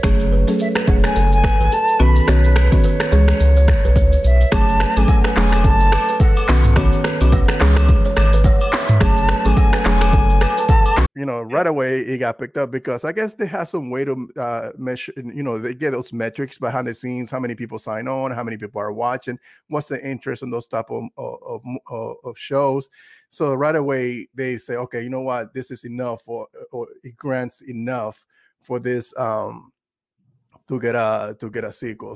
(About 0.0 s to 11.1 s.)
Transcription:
0.03 F#1 F#3 A3 C#4 G#4 C#5, finger snap, kick, cross-stick, shaker
0.20 shaker
0.32 B4
0.47 F#3 A3 C#4 G#4 A4, shaker
0.59 E5, shaker
0.75 B4, finger snap, cross-stick, shaker
0.87 E1 F#3 A3 C#4 G#4 C#5 F#5, kick, shaker
1.04 G#5, finger snap, cross-stick, shaker
1.16 F#1 A4, shaker
1.32 G#5, shaker
1.44 B4, finger snap, kick, cross-stick, shaker
1.60 G#1 B4, shaker
1.72 A4 A5, shaker
1.88 shaker
1.99 B1 D#3 B3 C#4 F#4 B4 B5
2.16 shaker
2.27 B1 D#3 B3 C#4 F#4 B4 C#5, finger snap, cross-stick, shaker
2.44 shaker
2.56 B4, finger snap, cross-stick, shaker
2.72 D#3 B3 C#4 F#4 C#5, kick, shaker
2.84 B4, shaker
3.00 finger snap, cross-stick, shaker
3.12 C#2 E3 G#3 C#4 G#4 C#5, shaker
3.28 finger snap, cross-stick, shaker
3.40 C#2, shaker
3.56 C#5, shaker
3.68 finger snap, kick, cross-stick, shaker
3.84 B1 B4, shaker
3.96 C#2 C#5, kick, shaker
4.12 shaker
4.24 B1 E5, shaker
4.41 shaker
4.52 F#1 F#3 A3 C#4 G#4 C#5 A5, finger snap, kick, cross-stick, high agogo, shaker
4.68 shaker
4.80 B4, finger snap, cross-stick, shaker
4.96 G#1 F#3 A3 C#4 G#4 A4 G#5, high agogo, shaker
5.08 kick, low woodblock, shaker
5.24 B4, finger snap, cross-stick, shaker
5.36 E1 F#3 A3 C#4 G#4 C#5 G#5, clap, shaker
5.52 finger snap, cross-stick, high agogo, shaker
5.64 F#1 A4 A5, kick, shaker
5.81 shaker
5.92 B4, finger snap, cross-stick, high agogo, shaker
6.09 B4, shaker
6.20 A4 F#5, kick, low woodblock, shaker
6.36 high agogo, shaker
6.48 B1 D#3 B3 C#4 F#4 B4 F#5, clap, shaker
6.65 mid tom, shaker
6.76 D#3 B3 C#4 F#4 C#5, finger snap, kick, cross-stick, high agogo, shaker
6.92 shaker
7.04 B4, finger snap, cross-stick, shaker
7.20 B1 D#3 B3 C#4 F#4, high agogo, shaker
7.32 B4, kick, low woodblock, shaker
7.48 finger snap, cross-stick, shaker
7.60 C#2 E3 G#3 C#4 G#4 C#5, clap, shaker
7.76 finger snap, cross-stick, high agogo, shaker
7.88 kick, shaker
8.05 C#5, shaker
8.16 G#1, finger snap, cross-stick, high agogo, shaker
8.33 B4, shaker
8.44 C#5, kick, low woodblock, shaker
8.61 high agogo, shaker
8.72 E5, clap, shaker
8.89 mid tom, shaker
9.00 F#1 F#3 A3 C#4 G#4 C#5 A5, finger snap, kick, cross-stick, high agogo, shaker
9.17 shaker
9.29 B4, finger snap, cross-stick, shaker
9.45 G#1 F#3 A3 C#4 G#4 A4 G#5, high agogo, shaker
9.57 kick, low woodblock, shaker
9.73 B4, finger snap, cross-stick, shaker
9.85 E1 F#3 A3 C#4 G#4 C#5 G#5, clap, shaker
10.01 finger snap, cross-stick, high agogo, shaker
10.13 F#1 A4, kick, shaker
10.30 shaker
10.41 B4, finger snap, cross-stick, high agogo, shaker
10.57 B4 A5, shaker
10.69 A4, kick, low woodblock, shaker
10.85 high agogo, shaker
10.97 B1 D#3 B3 C#4 F#4 B4 C#6, clap, shaker

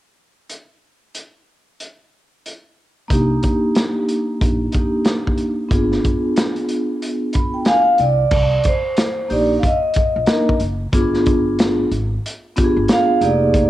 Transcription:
0.50 closed hi-hat
1.15 closed hi-hat
1.80 closed hi-hat
2.46 closed hi-hat
3.08 C2 A#3 D4 D#4 G4, kick, closed hi-hat
3.43 kick, closed hi-hat
3.75 snare, closed hi-hat
4.09 closed hi-hat
4.41 A#1, kick, closed hi-hat
4.72 A#3 D4 D#4 G4, kick, closed hi-hat
5.05 snare, closed hi-hat
5.27 kick
5.37 closed hi-hat
5.69 G1 B3 D4 F4 G#4, kick, closed hi-hat
5.92 snare
6.04 kick, closed hi-hat
6.36 snare, closed hi-hat
6.56 closed hi-hat
6.69 closed hi-hat
7.02 closed hi-hat
7.33 B5, kick, closed hi-hat
7.54 G5
7.65 F5 G#5, snare, closed hi-hat
7.85 G5
7.98 C2 D5 F5, closed hi-hat
8.31 C2, kick, crash
8.64 kick, closed hi-hat
8.68 C5
8.97 snare, closed hi-hat
9.28 A#1 A#3 D4 D#4 G4 D5, open hi-hat
9.59 F5, kick
9.64 D#5, closed hi-hat
9.94 kick, closed hi-hat
10.16 A#1
10.26 A#3 D4 D#4 A#4, snare, closed hi-hat
10.49 kick
10.60 F#1, closed hi-hat
10.93 G1 B3 D4 F4 G#4, kick, closed hi-hat
11.14 snare
11.26 kick, closed hi-hat
11.59 snare, closed hi-hat
11.91 G#1, closed hi-hat
12.26 closed hi-hat
12.56 B3 D4 F4 G4, kick, closed hi-hat
12.64 G#4
12.77 G1
12.88 snare, closed hi-hat
12.93 F5
13.21 F1 A#3 D#4 G4 G#4 D5, closed hi-hat
13.54 kick, closed hi-hat

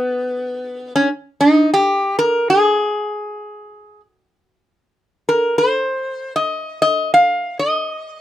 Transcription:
Already playing: B3
0.96 C#4
1.41 D#4
1.74 G4
2.19 A#4
2.50 G#4
5.29 A#4
5.58 C5
6.36 D#5
6.82 D#5
7.14 F5
7.59 D#5

